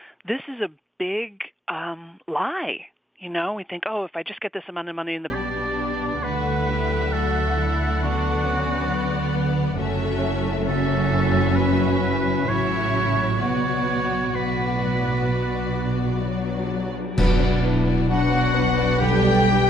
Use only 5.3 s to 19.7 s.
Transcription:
5.30 6.20 B1 soft
5.30 6.20 B2 soft
5.30 6.28 B2 soft
5.30 6.00 G3 soft
5.30 5.78 B3 soft
5.30 6.20 B3 soft
5.30 6.24 D4 medium
5.30 6.24 G4 soft
5.30 6.28 B4 soft
5.30 6.20 D5 soft
5.30 6.25 D5 medium
5.79 6.28 B3 soft
6.01 6.28 G3 soft
6.23 9.74 D2 soft
6.23 8.01 D3 soft
6.23 9.74 D3 soft
6.23 8.02 A3 soft
6.23 6.68 F#4 medium
6.23 7.14 B4 medium
6.23 8.02 E5 soft
6.23 9.75 F#5 soft
6.47 7.35 E4 soft
6.69 7.14 G4 soft
6.69 8.06 A4 soft
6.92 7.57 F#3 soft
7.13 9.82 A3 soft
7.13 7.58 F#4 medium
7.13 8.02 A4 medium
7.36 8.06 E4 soft
7.58 8.67 F#3 soft
7.58 8.02 E4 medium
7.80 9.82 B3 soft
8.01 9.82 D3 medium
8.01 9.75 B3 medium
8.01 8.46 D4 medium
8.01 9.31 F#4 medium
8.01 9.75 D5 medium
8.45 8.90 C#4 medium
8.87 9.77 B3 medium
8.87 9.54 D4 soft
9.12 13.02 F#4 soft
9.34 10.44 F#3 soft
9.56 9.82 D4 soft
9.76 12.44 F#1 medium
9.76 12.44 F#2 medium
9.76 13.45 F#2 medium
9.76 10.64 A3 medium
9.76 10.63 C#4 medium
9.76 10.63 F#4 medium
9.80 10.64 E5 medium
10.01 10.88 E4 medium
10.23 12.01 C#5 medium
10.46 11.10 F#3 soft
10.64 11.32 C#3 medium
10.64 12.46 C#4 medium
10.64 12.44 C#4 medium
10.64 12.44 F#4 medium
10.64 11.57 A4 medium
10.69 12.45 E5 medium
10.90 11.79 E4 medium
11.12 11.55 F#3 medium
11.33 12.48 C#3 soft
11.55 12.24 F#3 medium
11.55 12.50 B4 medium
11.80 12.70 E4 soft
12.25 12.94 F#3 soft
12.46 13.39 A1 medium
12.46 13.39 A2 medium
12.46 13.17 C#3 soft
12.46 13.39 C#4 medium
12.46 13.40 E4 medium
12.46 13.39 F#4 medium
12.46 13.41 C#5 medium
12.46 13.39 E5 medium
12.95 14.11 F#3 soft
13.18 13.45 C#3 soft
13.40 16.97 B1 medium
13.40 14.25 B2 medium
13.40 17.17 B2 medium
13.40 14.34 B3 medium
13.40 16.66 F#4 medium
13.40 14.33 F#4 soft
13.40 14.37 C#5 medium
13.40 14.32 D5 medium
13.64 14.58 D4 soft
13.88 15.76 B4 soft
14.12 14.82 F#3 soft
14.34 15.25 A2 medium
14.34 16.93 B3 soft
14.34 15.05 B3 soft
14.34 16.92 F#4 medium
14.34 16.23 B4 medium
14.34 16.92 D5 medium
14.59 15.51 D4 soft
14.83 15.29 F#3 soft
15.07 16.23 B3 soft
15.30 16.24 B2 medium
15.30 15.99 F#3 soft
15.77 17.63 B4 soft
16.00 16.70 F#3 soft
16.23 17.17 F#3 medium
16.23 16.93 B3 soft
16.47 17.40 D4 soft
16.71 18.09 F#3 soft
16.94 17.86 B3 soft
17.17 19.70 B1 medium
17.17 18.51 B2 medium
17.17 19.00 B2 medium
17.17 17.39 B3 medium
17.17 17.39 D4 medium
17.17 17.60 F#4 medium
17.17 17.39 B4 medium
17.17 concert bass drum medium
17.17 crash medium
17.40 17.61 B3 medium
17.40 17.62 D4 medium
17.40 18.32 D4 soft
17.40 17.64 F#4 medium
17.40 17.64 D5 medium
17.63 17.85 B3 medium
17.63 17.85 D4 medium
17.63 17.87 D4 medium
17.63 18.08 E4 medium
17.63 19.70 B4 medium
17.63 17.87 B4 medium
17.86 18.07 B3 medium
17.86 18.54 B3 soft
17.86 18.07 D4 soft
17.86 18.10 F#4 medium
17.86 18.10 D5 medium
18.09 18.97 F#3 medium
18.09 18.78 F#3 medium
18.09 18.30 B3 medium
18.09 18.30 D4 medium
18.09 18.55 D4 medium
18.09 18.31 D4 medium
18.09 19.02 F#4 medium
18.09 18.31 B4 medium
18.09 19.02 F#5 medium
18.09 18.98 F#5 medium
18.32 18.54 B3 medium
18.32 18.54 D4 medium
18.32 18.55 F#4 medium
18.32 18.55 D5 medium
18.54 19.70 B3 medium
18.54 18.77 B3 medium
18.54 18.78 D4 medium
18.54 18.77 D4 medium
18.54 19.00 B4 medium
18.54 18.78 B4 medium
18.78 19.05 F#3 soft
18.78 19.01 B3 medium
18.78 18.99 D4 medium
18.78 19.02 F#4 medium
18.78 19.02 D5 medium
19.00 19.70 B2 medium
19.00 19.70 G3 medium
19.00 19.23 G3 medium
19.00 19.22 D4 medium
19.00 19.70 G4 medium
19.00 19.23 G4 medium
19.00 19.48 A4 medium
19.00 19.23 B4 medium
19.00 19.70 G5 medium
19.00 19.70 G5 loud
19.24 19.48 B3 medium
19.24 19.48 D4 medium
19.24 19.70 D4 medium
19.24 19.48 G4 medium
19.24 19.48 D5 medium
19.48 19.70 G3 medium
19.48 19.70 D4 medium
19.48 19.70 G4 medium
19.48 19.70 B4 medium

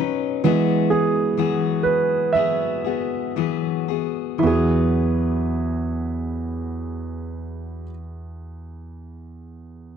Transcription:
0.00 0.43 F#3 soft
0.00 0.45 C#4 soft
0.00 0.44 D#4 soft
0.00 0.44 B4 soft
0.00 0.46 B4 medium
0.44 0.90 E3 medium
0.44 1.82 E3 soft
0.44 0.91 F#3 medium
0.44 1.82 G#3 soft
0.44 0.91 B3 medium
0.44 1.83 B3 soft
0.44 0.90 F#4 medium
0.44 0.89 G#4 medium
0.90 1.37 B3 soft
0.90 1.38 F#4 soft
0.90 1.38 G#4 soft
0.90 1.89 G#4 medium
1.37 2.38 E3 medium
1.37 2.34 F#3 medium
1.37 2.35 B3 medium
1.37 2.36 F#4 medium
1.37 2.36 G#4 medium
1.83 1.94 B4 medium
2.33 2.85 F#3 soft
2.33 2.85 B3 soft
2.33 2.85 F#4 soft
2.33 3.83 E5 medium
2.37 2.83 G#4 medium
2.84 3.36 B3 soft
2.84 3.36 F#4 soft
2.84 3.36 G#4 soft
3.36 3.88 E3 soft
3.36 3.89 F#3 soft
3.36 3.89 B3 soft
3.36 3.89 F#4 soft
3.36 3.87 G#4 medium
3.88 4.43 B3 soft
3.88 4.43 F#4 soft
3.88 4.42 G#4 soft
4.38 7.88 E3 soft
4.38 7.81 E4 soft
4.43 7.85 E2 soft
4.43 7.93 F#3 soft
4.43 7.96 B3 soft
4.43 7.85 F#4 soft
4.43 7.88 G#4 soft
4.50 8.00 F#4 soft
4.50 8.03 G#4 soft

